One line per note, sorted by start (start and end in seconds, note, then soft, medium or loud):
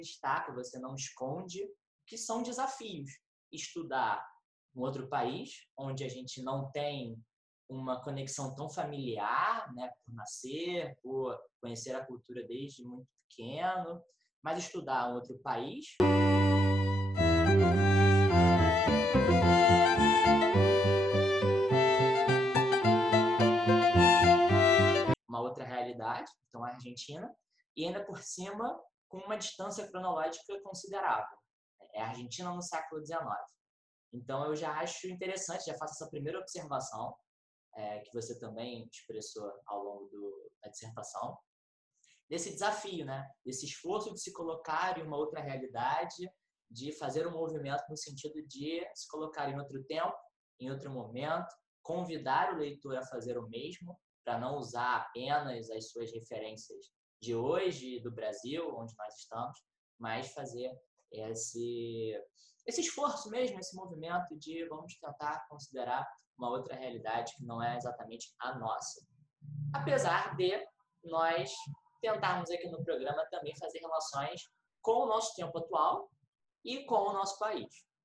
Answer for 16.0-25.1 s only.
16.00 16.97 G2 soft
16.00 16.60 D4 medium
16.00 16.87 B4 soft
16.00 16.97 B5 soft
17.16 17.48 E2 medium
17.16 17.49 E4 soft
17.16 17.44 E5 medium
17.46 17.62 G2 medium
17.46 17.65 G4 medium
17.46 17.52 G5 medium
17.60 17.76 F2 medium
17.60 17.74 F4 soft
17.60 17.73 F5 soft
17.74 18.30 G2 medium
17.74 18.32 G4 medium
17.74 18.28 G4 soft
17.74 18.29 G5 medium
18.30 18.58 F2 medium
18.30 18.58 F4 medium
18.30 18.89 A4 soft
18.30 18.58 F5 medium
18.59 18.68 E2 medium
18.59 18.67 E4 medium
18.59 18.89 E5 medium
18.86 18.95 D2 medium
18.86 18.94 D4 medium
18.86 19.44 B4 medium
18.86 19.17 D5 medium
19.13 19.20 C2 medium
19.13 19.19 C4 medium
19.13 19.32 C5 medium
19.27 19.41 F2 medium
19.27 19.33 F4 medium
19.27 19.42 F5 medium
19.41 19.49 F2 medium
19.41 19.68 F4 medium
19.41 19.97 A4 medium
19.41 19.87 F5 medium
19.68 19.77 F2 soft
19.68 19.96 F4 medium
19.85 19.97 G5 medium
19.97 20.05 D2 medium
19.97 20.25 F4 medium
19.97 20.55 A4 medium
19.97 20.25 A5 medium
20.25 20.33 D2 medium
20.25 20.54 F4 medium
20.25 20.31 F5 medium
20.41 20.47 E5 medium
20.54 20.62 G2 medium
20.54 20.83 G4 soft
20.54 21.07 B4 medium
20.54 21.12 D5 medium
20.84 20.92 G2 soft
20.84 21.13 G4 soft
21.12 21.20 G2 soft
21.12 21.42 G4 soft
21.12 21.43 D5 medium
21.42 21.50 G2 soft
21.42 21.70 G4 soft
21.42 21.70 B4 soft
21.70 21.79 C3 medium
21.70 21.99 G4 soft
21.70 22.29 A4 medium
21.70 22.10 E5 medium
21.99 22.07 C3 soft
21.99 22.27 G4 soft
22.15 22.20 F5 medium
22.28 22.36 C3 soft
22.28 22.84 G4 soft
22.28 22.55 G4 soft
22.28 22.36 G5 medium
22.55 22.63 C3 soft
22.55 22.83 G4 soft
22.55 22.61 A5 medium
22.72 22.77 G5 medium
22.83 22.92 A2 medium
22.83 23.11 F4 medium
22.83 23.40 A4 medium
22.83 22.92 F5 medium
23.12 23.20 A2 soft
23.12 23.39 F4 medium
23.12 23.20 E5 medium
23.38 23.46 A2 medium
23.38 24.51 F4 medium
23.38 23.67 F4 soft
23.38 23.48 D5 medium
23.66 23.74 A2 medium
23.66 23.95 F4 medium
23.66 23.73 C5 medium
23.82 23.87 F5 medium
23.95 24.03 F2 medium
23.95 24.22 F4 medium
23.95 24.23 A5 medium
24.22 24.30 F2 soft
24.22 24.50 F4 medium
24.22 24.32 F5 medium
24.49 24.58 G2 medium
24.49 24.78 F4 medium
24.49 25.07 G4 medium
24.49 24.92 E5 medium
24.78 24.86 G2 medium
24.78 25.07 F4 soft
24.95 25.00 D5 medium
25.08 25.14 C3 medium
25.08 25.14 E4 soft
25.08 25.14 C5 medium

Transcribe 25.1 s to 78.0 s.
uma outra realidade, então a Argentina, e ainda por cima com uma distância cronológica considerável. É a Argentina no século XIX. Então eu já acho interessante, já faço essa primeira observação é, que você também expressou ao longo do, da dissertação, desse desafio, né? Desse esforço de se colocar em uma outra realidade de fazer um movimento no sentido de se colocar em outro tempo, em outro momento, convidar o leitor a fazer o mesmo, para não usar apenas as suas referências de hoje, do Brasil, onde nós estamos, mas fazer esse, esse esforço mesmo, esse movimento de vamos tentar considerar uma outra realidade que não é exatamente a nossa. Apesar de nós tentarmos aqui no programa também fazer relações com o nosso tempo atual e com o nosso país.